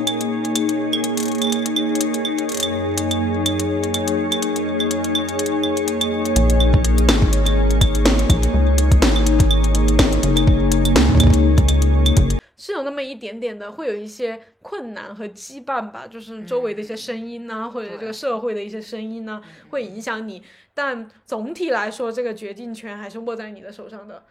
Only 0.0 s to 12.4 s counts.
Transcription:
0.00 1.59 A#3 medium
0.00 6.35 A#3 medium
0.00 1.03 C#4 medium
0.00 12.39 D#4 medium
0.00 12.39 G#4 loud
0.00 12.39 C#5 medium
0.07 closed hi-hat medium
0.07 claves medium
0.21 closed hi-hat soft
0.45 closed hi-hat soft
0.56 closed hi-hat medium
0.56 claves soft
0.69 closed hi-hat soft
0.93 claves medium
1.04 closed hi-hat medium
1.17 closed hi-hat soft
1.20 closed hi-hat soft
1.23 closed hi-hat soft
1.26 closed hi-hat soft
1.28 closed hi-hat soft
1.32 closed hi-hat soft
1.35 closed hi-hat soft
1.38 closed hi-hat soft
1.42 closed hi-hat soft
1.42 claves soft
1.44 claves soft
1.47 claves soft
1.50 closed hi-hat medium
1.50 claves soft
1.52 claves soft
1.56 claves soft
1.59 claves soft
1.62 closed hi-hat medium
1.62 claves soft
1.76 claves medium
1.95 closed hi-hat soft
2.01 closed hi-hat medium
2.14 closed hi-hat medium
2.25 claves medium
2.38 closed hi-hat soft
2.49 6.36 F#2 medium
2.49 closed hi-hat soft
2.52 closed hi-hat soft
2.55 closed hi-hat soft
2.57 closed hi-hat medium
2.60 closed hi-hat medium
2.63 closed hi-hat soft
2.63 claves medium
2.98 closed hi-hat medium
3.11 closed hi-hat soft
3.11 claves soft
3.46 closed hi-hat medium
3.46 claves medium
3.60 closed hi-hat medium
3.84 closed hi-hat soft
3.94 closed hi-hat medium
3.94 claves soft
4.08 closed hi-hat medium
4.32 closed hi-hat soft
4.32 claves medium
4.42 closed hi-hat medium
4.56 closed hi-hat soft
4.80 claves soft
4.91 closed hi-hat medium
5.04 closed hi-hat soft
5.15 claves medium
5.29 closed hi-hat soft
5.39 closed hi-hat medium
5.46 closed hi-hat soft
5.63 claves soft
5.77 closed hi-hat soft
5.88 closed hi-hat medium
6.01 closed hi-hat soft
6.01 claves medium
6.25 closed hi-hat soft
6.36 7.10 A#1 loud
6.36 12.39 A#3 medium
6.36 closed hi-hat medium
6.50 closed hi-hat medium
6.60 claves medium
6.74 kick loud
6.85 closed hi-hat medium
6.98 closed hi-hat medium
7.09 8.25 G#1 loud
7.09 snare loud
7.09 claves medium
7.22 kick loud
7.33 closed hi-hat medium
7.46 closed hi-hat medium
7.46 claves medium
7.71 closed hi-hat soft
7.81 kick loud
7.81 closed hi-hat medium
7.81 claves medium
7.95 closed hi-hat medium
8.06 snare loud
8.19 closed hi-hat soft
8.30 8.48 A#1 loud
8.30 kick loud
8.30 closed hi-hat medium
8.30 claves medium
8.43 closed hi-hat medium
8.54 9.04 C#2 medium
8.78 closed hi-hat medium
8.92 kick loud
8.92 closed hi-hat medium
9.02 10.18 G#1 medium
9.02 snare loud
9.16 claves medium
9.27 closed hi-hat medium
9.40 kick loud
9.40 closed hi-hat medium
9.51 claves medium
9.64 closed hi-hat soft
9.75 closed hi-hat medium
9.88 closed hi-hat medium
9.99 kick loud
9.99 snare loud
9.99 claves medium
10.13 closed hi-hat soft
10.23 10.98 F#1 loud
10.23 closed hi-hat medium
10.37 closed hi-hat medium
10.37 claves medium
10.47 kick loud
10.72 closed hi-hat medium
10.85 closed hi-hat medium
10.85 claves soft
10.96 12.12 C#2 medium
10.96 snare loud
11.09 kick soft
11.12 kick medium
11.15 kick medium
11.17 kick medium
11.17 closed hi-hat medium
11.17 claves medium
11.20 kick medium
11.23 kick medium
11.27 kick medium
11.30 kick loud
11.30 closed hi-hat medium
11.58 kick loud
11.58 closed hi-hat soft
11.69 closed hi-hat medium
11.69 claves medium
11.82 closed hi-hat medium
12.06 closed hi-hat soft
12.06 claves medium
12.17 12.35 F#1 loud
12.17 kick loud
12.17 closed hi-hat medium
12.30 closed hi-hat medium

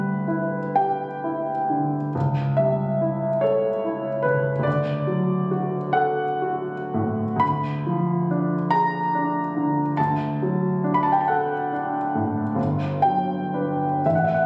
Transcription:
0.00 2.08 D2 soft
0.00 0.59 G3 soft
0.00 0.77 B4 medium
0.28 1.07 E4 soft
0.76 1.52 G4 soft
0.76 2.14 G5 medium
1.24 1.97 E4 soft
1.70 2.15 D3 soft
2.15 4.63 C#2 soft
2.57 3.27 G3 soft
2.57 3.43 E5 medium
3.01 3.68 E4 soft
3.41 4.09 A4 soft
3.41 4.24 C#5 medium
3.85 4.50 E4 soft
4.23 4.67 C#3 soft
4.23 4.65 B4 medium
4.59 7.34 D2 soft
4.63 5.93 D5 medium
5.07 5.76 F#3 soft
5.51 6.23 F#4 soft
5.93 6.72 A4 soft
5.93 7.41 F#5 medium
6.42 7.23 F#4 soft
6.94 7.43 A2 soft
7.36 9.91 D2 medium
7.36 8.71 B5 medium
7.86 8.55 F3 soft
8.31 8.97 D4 soft
8.71 9.39 G#4 soft
8.71 9.98 A#5 medium
9.15 9.82 D4 soft
9.56 9.99 D3 soft
9.97 12.54 D2 soft
9.97 10.92 A5 medium
10.43 11.10 F#3 soft
10.84 11.53 D4 soft
10.94 11.02 B5 medium
11.03 11.11 A5 medium
11.12 11.20 G5 medium
11.21 11.28 A5 medium
11.28 11.98 A4 soft
11.28 11.71 F#5 medium
11.73 12.41 D4 soft
12.15 12.59 A2 soft
12.55 13.99 G1 soft
13.02 13.84 F#3 soft
13.02 14.04 G5 medium
13.54 14.01 D4 soft
13.54 14.01 B4 soft
14.06 14.46 A1 soft
14.06 14.14 E5 medium
14.15 14.24 F#5 soft
14.25 14.33 E5 medium
14.34 14.43 F#5 soft

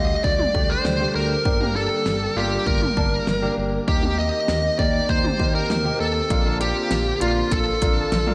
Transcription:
0.00 0.15 D2 loud
0.00 0.39 D3 medium
0.00 3.84 D3 medium
0.00 1.43 G3 medium
0.00 0.39 A3 medium
0.00 0.39 G4 medium
0.00 3.84 G4 medium
0.00 0.24 D#5 medium
0.24 0.45 D2 loud
0.24 0.71 D5 loud
0.24 kick medium
0.39 mid tom medium
0.55 0.76 D2 loud
0.55 0.88 A3 medium
0.55 0.88 D4 medium
0.55 0.88 G4 medium
0.55 kick medium
0.70 1.15 C5 medium
0.85 1.06 D2 loud
0.85 snare loud
0.85 mid tom medium
1.00 1.33 A3 medium
1.00 1.33 D4 medium
1.00 1.33 G4 medium
1.15 1.36 D2 loud
1.15 1.76 A#4 medium
1.45 1.88 G1 loud
1.45 3.86 G3 medium
1.45 6.26 A#3 medium
1.45 1.57 A#3 medium
1.45 1.57 D4 medium
1.45 1.57 G4 medium
1.45 kick loud
1.61 2.17 A#3 medium
1.61 2.16 D4 medium
1.61 2.17 G4 medium
1.61 mid tom medium
1.76 2.38 A4 medium
2.06 2.27 G1 loud
2.06 snare loud
2.36 2.58 G1 loud
2.36 2.81 A#3 medium
2.36 2.81 D4 medium
2.36 2.81 F4 medium
2.36 2.65 G4 medium
2.67 2.88 G1 loud
2.67 3.54 A#4 medium
2.67 kick medium
2.82 mid tom medium
2.97 3.18 G1 loud
2.97 3.31 A#3 medium
2.97 3.31 D4 medium
2.97 3.31 A5 medium
2.97 kick medium
3.27 3.48 G1 loud
3.27 snare loud
3.27 mid tom medium
3.42 3.76 A#3 medium
3.42 3.76 D4 medium
3.42 3.76 G4 medium
3.58 3.79 G1 medium
3.88 4.30 D#2 loud
3.88 3.99 A#3 medium
3.88 3.99 D#4 medium
3.88 3.99 G4 medium
3.88 4.16 G4 loud
3.88 kick loud
4.03 4.59 A#3 medium
4.03 4.59 D#4 medium
4.03 4.59 G4 medium
4.03 mid tom medium
4.18 4.78 D#5 loud
4.48 4.70 D#2 loud
4.48 snare loud
4.79 5.00 D#2 loud
4.79 5.24 A#3 medium
4.79 5.24 D#4 medium
4.79 5.24 G4 medium
4.79 5.10 D5 loud
4.79 kick medium
5.09 5.30 D#2 loud
5.09 5.55 C5 loud
5.09 kick medium
5.24 mid tom medium
5.40 5.61 D#2 loud
5.40 5.73 A#3 medium
5.40 5.73 D#4 medium
5.40 5.73 G4 medium
5.40 kick medium
5.55 6.00 A#4 medium
5.70 5.91 D#2 loud
5.70 snare loud
5.70 mid tom medium
5.85 6.18 A#3 medium
5.85 6.18 D#4 medium
5.85 6.18 G4 medium
6.00 6.21 D#2 loud
6.00 6.57 A4 medium
6.30 6.73 A#1 loud
6.30 8.34 D3 medium
6.30 6.42 A#3 medium
6.30 8.34 A#3 medium
6.30 6.42 D4 medium
6.30 6.42 F4 medium
6.30 8.34 F4 medium
6.30 kick loud
6.30 closed hi-hat medium
6.46 7.01 A#3 medium
6.46 7.01 D4 medium
6.46 7.01 F4 medium
6.61 7.21 G4 medium
6.61 closed hi-hat medium
6.91 7.12 A#1 loud
6.91 snare loud
6.91 closed hi-hat medium
7.21 7.43 A#1 loud
7.21 7.66 A#3 medium
7.21 7.66 D4 medium
7.21 7.66 F4 medium
7.21 7.53 F4 medium
7.21 closed hi-hat medium
7.51 7.73 A#1 loud
7.51 8.34 A4 medium
7.51 kick medium
7.51 closed hi-hat medium
7.82 8.03 A#1 loud
7.82 8.15 A#3 medium
7.82 8.15 D4 medium
7.82 8.15 F4 medium
7.82 kick medium
7.82 closed hi-hat medium
8.12 8.33 A#1 loud
8.12 snare loud
8.12 closed hi-hat medium
8.12 mid tom medium
8.27 8.34 A#3 medium
8.27 8.34 D4 medium
8.27 8.34 F4 medium
8.27 mid tom medium

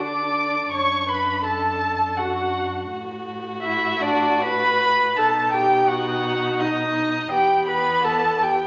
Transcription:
0.00 0.69 D3 soft
0.00 2.87 D4 medium
0.00 0.73 D5 medium
0.00 0.71 D6 medium
0.71 2.87 F#2 soft
0.71 1.08 C#5 medium
0.71 1.10 C#6 medium
1.09 1.44 B4 medium
1.09 1.45 B5 medium
1.43 2.20 A4 medium
1.43 2.19 A5 medium
2.17 2.91 F#4 medium
2.17 2.90 F#5 medium
2.90 5.19 A2 medium
2.90 5.13 F#4 medium
3.62 3.99 E4 medium
3.62 4.03 E5 medium
4.02 4.42 D4 medium
4.02 4.44 D5 medium
4.42 5.19 B4 loud
4.42 5.18 B5 loud
5.16 7.32 B2 medium
5.16 7.28 D#4 medium
5.16 5.54 A4 medium
5.16 5.52 A5 medium
5.53 5.90 G4 medium
5.53 5.90 G5 medium
5.88 6.62 F#4 medium
5.88 6.61 F#5 medium
6.60 7.31 D#4 medium
6.60 7.31 D#5 medium
7.32 8.67 E2 medium
7.32 8.67 B3 medium
7.32 7.69 G4 medium
7.32 7.67 G5 medium
7.68 8.05 B4 medium
7.68 8.06 B5 medium
8.04 8.44 A4 medium
8.04 8.44 A5 medium
8.42 8.67 G4 medium
8.42 8.67 G5 medium

